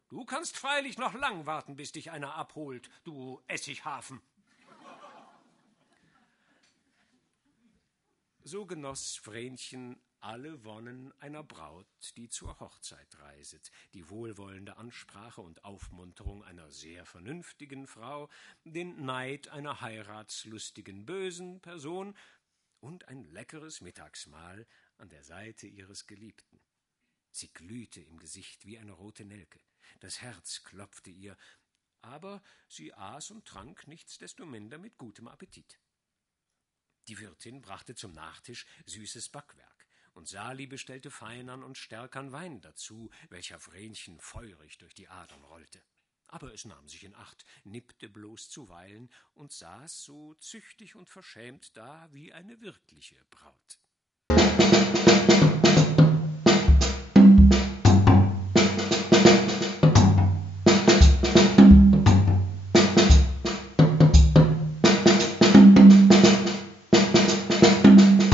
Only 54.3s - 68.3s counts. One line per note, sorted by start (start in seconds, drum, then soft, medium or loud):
54.37 snare medium
54.59 snare medium
54.72 snare medium
54.72 hi-hat pedal medium
54.94 snare soft
55.07 snare medium
55.29 snare medium
55.42 mid tom medium
55.64 snare medium
55.77 hi-hat pedal medium
55.77 mid tom medium
55.98 mid tom medium
56.46 snare medium
56.68 kick medium
56.81 snare soft
56.81 hi-hat pedal medium
57.16 high tom medium
57.38 kick medium
57.51 snare medium
57.85 floor tom medium
57.85 hi-hat pedal medium
58.07 floor tom medium
58.56 snare medium
58.77 snare soft
58.91 snare soft
58.91 hi-hat pedal medium
59.12 snare medium
59.25 snare medium
59.47 snare soft
59.61 snare soft
59.83 mid tom medium
59.95 floor tom medium
59.95 hi-hat pedal medium
60.18 floor tom soft
60.66 snare medium
60.88 snare medium
61.01 kick medium
61.01 hi-hat pedal medium
61.23 snare soft
61.35 snare medium
61.58 high tom loud
61.71 kick medium
61.93 mid tom soft
62.06 floor tom medium
62.06 hi-hat pedal medium
62.27 floor tom soft
62.75 snare medium
62.97 snare medium
63.10 kick medium
63.10 hi-hat pedal medium
63.45 snare soft
63.79 mid tom medium
64.00 mid tom medium
64.14 kick medium
64.14 hi-hat pedal medium
64.36 mid tom loud
64.84 snare medium
65.06 snare medium
65.19 snare soft
65.19 hi-hat pedal medium
65.41 snare medium
65.54 high tom loud
65.76 high tom medium
65.89 snare soft
66.10 snare medium
66.23 snare medium
66.23 hi-hat pedal medium
66.45 snare soft
66.93 snare medium
67.14 snare medium
67.28 snare soft
67.28 hi-hat pedal medium
67.50 snare medium
67.62 snare loud
67.84 high tom loud
67.97 snare medium
68.19 snare soft